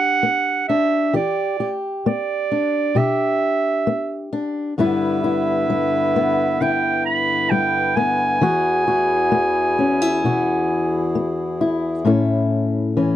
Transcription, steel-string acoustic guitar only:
Already playing: B2 D4 G4
0.23 B3
0.69 D4
1.13 E3 G4
1.60 G4
2.06 B3
2.51 D4
2.95 B2 G4
3.87 B3
4.33 D4
4.78 G2 G3 B3 E4
5.24 E4
5.70 G3
6.16 B3
6.61 D3 E4
7.51 G3
7.97 B3
8.41 E3 F#4
8.88 F#4
9.32 B3
9.79 C#4
10.02 E4
10.24 B2 F#4
11.15 B3
11.61 E4
12.05 A2 C#4 E4 A4
12.97 E3 C#4

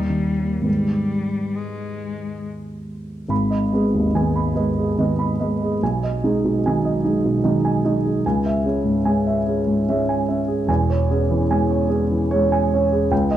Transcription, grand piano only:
Already playing: D#2
0.10 D#3
0.38 A#3
0.61 G#2 D#3 G#3 B3
3.28 G#1 G#2 B5
3.51 D#5
3.73 G#3 B3 G#4
3.94 D#2
4.15 D#3 G#3 B3 G#5
4.36 B5
4.56 G#3 B3 D#5
4.78 G#4
4.98 D#3 G#3 B3 D#5
5.19 B5
5.40 G#3 B3 D#5
5.62 G#4
5.83 B1 G#5
6.03 D#5
6.23 G#3 D#4 G#4
6.45 B2
6.66 D#3 G#3 D#4 G#5
6.85 D#5
7.04 G#3 D#4 G#4
7.25 B2
7.44 D#3 G#3 D#4 D#5
7.65 G#5
7.85 G#3 D#4 D#5
8.05 G#4
8.26 C#2 G#5
8.46 E5
8.65 C#4 G#4
8.85 G#2
9.05 G#3 C#4 G#5
9.27 E5
9.46 C#4 G#4
9.67 G#2
9.89 G#3 C#4 E5
10.09 G#5
10.28 C#4 E5
10.48 G#4
10.67 E1 E2 G#5
10.90 C#5
11.10 C#4 G#4
11.31 E3
11.50 G#3 C#4 G#5
11.70 C#5
11.89 C#4 G#4
12.12 E3
12.31 G#3 C#4 C#5
12.52 G#5
12.74 C#4 C#5
12.92 G#4
13.11 C#2 G5
13.31 D#5

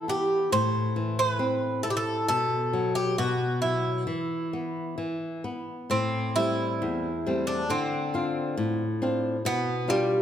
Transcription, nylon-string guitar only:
Already playing: E3
0.08 B3
0.52 A2
0.96 E3
1.39 C4
1.84 E4
2.29 B2
2.73 F#3
3.18 B2
3.63 F#3
4.07 E3
4.53 B3
4.98 E3
5.44 B3
5.90 A2
6.36 G3 A3 C4
6.82 E2
7.26 G3 A3 C4
7.70 D3
8.14 C4 D4 F4
8.57 A2
9.02 C4 D4 F4
9.45 B2
9.88 B3 D4 F4

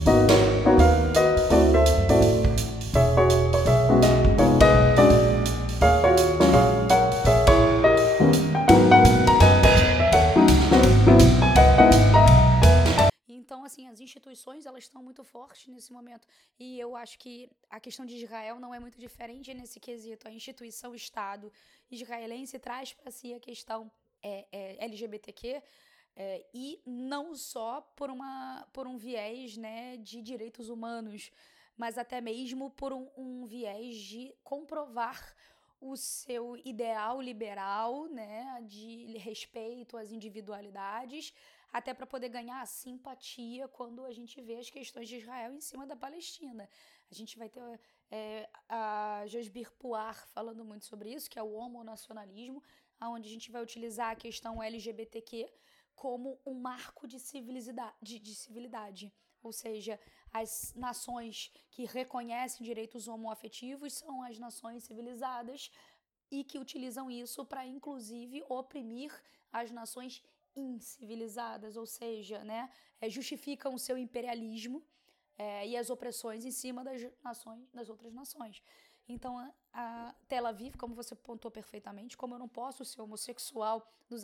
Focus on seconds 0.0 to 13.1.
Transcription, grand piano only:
0.06 A#3 B3 D#4 F#4 B4 D#5
0.30 F#4 A#4 C#5
0.65 A#3 B3 D#4 F#4 C#5
0.80 A#4 B4 F5
1.16 F#4 B4 D#5
1.50 A3 C4 E4 F#4 A4 D5
1.74 A4 C5 E5
2.09 A3 C4 E4 F#4 A4 D5
2.95 G#4 C#5 E5
3.17 F#4 G#4 C#5
3.54 C#5
3.67 G#4 C#5 E5
3.89 G#3 B3 C#4 F#4
4.03 F#4 G#4 D#5
4.38 G#3 B3 D#4 F4 G#4 C#5
4.61 G#4 B4 D#5
4.97 G#3 C#4 D4 F#4 G#4 D5
5.82 G#4 C#5 F5
6.04 F4 F#4 C#5
6.40 F#3 G#3 C#4 F4 C#5
6.53 G#4 C#5 F5
6.90 A#4 C#5 F#5
7.26 G#4 C#5 E5
7.48 E4 G#4 C#5
7.84 G4 A#4 D#5
8.20 D#2 G3 A#3 B3 C#4
8.55 G5
8.68 F#3 G#3 B3 D#4 A#4 B4 F#5
8.91 A#4 B4 F#5
9.27 A#5
9.41 B4 D#5 G#5
9.63 B4 D#5 G#5
10.00 E5
10.13 A4 C#5 F#5
10.36 F#3 A3 C#4 D#4
10.71 F#3 B3 C4 F#4
11.07 F#3 B3 C4 E4
11.42 G#5
11.56 B4 D#5 F#5
11.78 G#3 B3 D#4 E4 B4 D#5 F#5
12.14 D#5 E5 A#5
12.62 B4 E5 G#5
12.98 D5 E5 A5

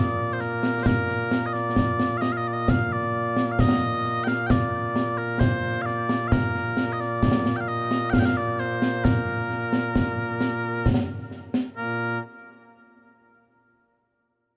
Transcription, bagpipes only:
Already playing: A#2 A#3 D5
0.33 C5
0.41 A#4
0.83 A#4 C5
1.46 D#5
1.53 D5
2.17 D#5 F5
2.32 F5
2.37 D#5
2.48 D5
2.53 D#5
2.70 F5
2.93 D5
3.52 F5
3.60 D#5
4.24 G5
4.28 F5
4.47 G5
4.51 D5
5.18 A#4
5.40 C5
5.82 F5
5.86 D5
6.28 F5
6.32 A#4
6.93 D#5
7.00 D5
7.56 G5
7.61 F5
7.68 D#5
8.10 F5 G5
8.20 G5
8.26 F5
8.37 D5
8.60 C5
9.04 A#4
11.77 A#2 A#3 A#4

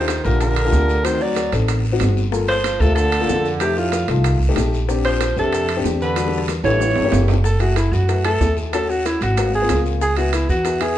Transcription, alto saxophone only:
Already playing: C5
0.24 A#4
0.41 A#4
1.05 C5
1.22 D5
2.48 C5
2.80 A4
2.95 A4
3.61 G4
3.78 F4
5.05 C5
5.39 A4
6.02 B4
6.65 C#5
7.45 A4
7.60 F#4
7.77 E4
7.93 F#4
8.25 A4
8.74 A4
8.90 F#4
9.06 E4
9.23 F#4
9.55 G#4
10.02 G#4
10.18 F#4
10.34 E4
10.49 F#4
10.82 G#4

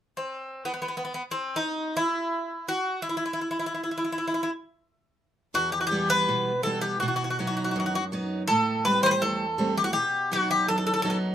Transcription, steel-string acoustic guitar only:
5.54 E2
5.91 E3 G3 B3
6.29 B2
6.65 E3 G3 B3
7.02 B2
7.39 F#3 B3 D#4
7.76 F#2
8.12 F#3 B3 D#4
8.50 A2
8.86 G3 A3 C4
9.22 E2
9.58 G3 A3 C4
9.95 B2
10.31 F#3 B3 D#4
10.69 F#2
11.05 F#3 B3 D#4

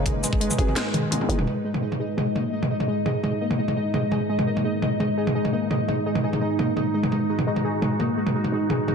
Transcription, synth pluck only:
0.06 G#3
0.23 G#3
0.41 G#3
0.58 G#4
0.76 G#3
0.93 D#3
1.11 G#3
1.29 D#3
1.47 G#3
1.64 G#3
1.82 G#3
2.00 G#4
2.17 G#3
2.35 A#3
2.53 G#3
2.70 G#3
2.88 G#3
3.06 G#4
3.23 G#3
3.41 A#3
3.59 G#3
3.77 G#3
3.94 G#3
4.12 G#4
4.29 G#3
4.47 A#3
4.64 G#3
4.82 G#3
5.00 G#3
5.18 G#4
5.35 G#3
5.53 A#3
5.71 G#3
5.88 G#3
6.06 G#3
6.24 G#4
6.41 G#3
6.59 A#3
6.76 G#3
6.94 G#3
7.12 G#3
7.30 G#3
7.47 G#3
7.65 G#4
7.82 G#3
7.99 A#3
8.17 G#3
8.35 G#3
8.52 G#3
8.70 G#4
8.88 G#3

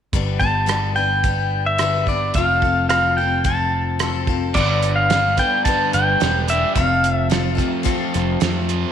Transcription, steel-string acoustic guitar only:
0.13 G2 D3 G3 B3 D4 B4
0.39 G3 B3 D4 B4
0.66 G2 D3 G3 B3 D4 B4
0.96 G3 B3 D4 B4
1.24 G3 B3 D4 B4
1.80 G2 D3 G3 B3 D4 B4
2.08 G3 B3 D4 B4
2.36 F3 C4 F4 A4
2.62 C4 F4 A4
2.90 F3 C4 F4 A4
3.18 C4 F4 A4
3.44 F3 C4 F4 A4
4.00 F3 C4 F4 A4
4.27 C4 F4 A4
4.55 G2 D3 G3 B3 D4 B4
5.10 G3 B3 D4 B4
5.37 G3 B3 D4 B4
5.66 G2 D3 G3 B3 D4 B4
6.20 G3 B3 D4 B4
6.48 G3 B3 D4 B4
6.75 F3 C4 F4 A4
7.29 F3 C4 F4 A4
7.55 C4 F4 A4
7.83 F3 C4 F4 A4
8.40 F3 C4 F4 A4

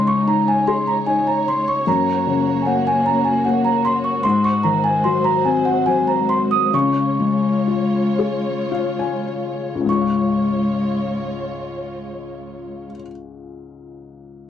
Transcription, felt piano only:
Already playing: C#3 G#3
0.27 D#4
0.68 G#4
1.07 D#4
1.87 F#2
2.27 C#3
2.66 A#3
3.06 C#4
3.46 A#3
4.25 G#2
4.64 D#3
5.05 F#3
5.45 C4
5.87 F#3
6.74 C#3
7.20 G#3
7.67 F4
8.19 G#4
8.71 F4 F5
8.99 G#5
9.76 C#2
9.81 G#2
9.86 G#3
9.91 F4
9.96 C#5
10.01 F5

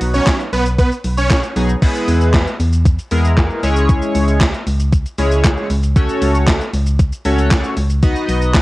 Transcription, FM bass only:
0.01 B1
0.53 B1
1.04 B1
1.56 B1
2.08 E2
2.60 E2
3.12 E2
3.63 C#2
4.15 C#2
4.67 C#2
5.18 C#2
5.70 C#2
6.22 C#2
6.74 C#2
7.25 C#2
7.77 C#2
8.29 B1

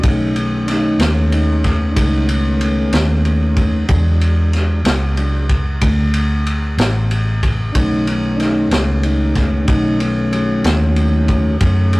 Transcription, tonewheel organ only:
0.01 D#3 A3 D4
0.05 C#4 D#4
0.38 B3
0.66 D4
0.71 D#4
1.01 B3
1.33 D#4
1.64 B3
1.90 D4
1.95 D#4
2.26 B3
2.59 B3
3.88 F#3 G#3 D4
5.17 F#3 G#3 D4
7.72 D#3 A3 C#4 D4
7.77 D#4
8.10 B3
8.36 D4
8.41 D#4
8.73 B3
9.04 D#4
9.37 B3
9.64 D4
9.69 D#4
10.01 B3
10.34 F#3 A3
11.61 D#3 A3 C#4
11.94 G#4

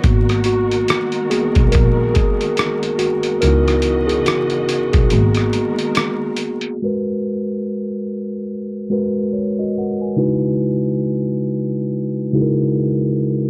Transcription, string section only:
Already playing: F#4
0.04 D#3 G#3 A#4
3.42 C#3 E3 F#4 D#5
5.11 D#3 G#3 A#4

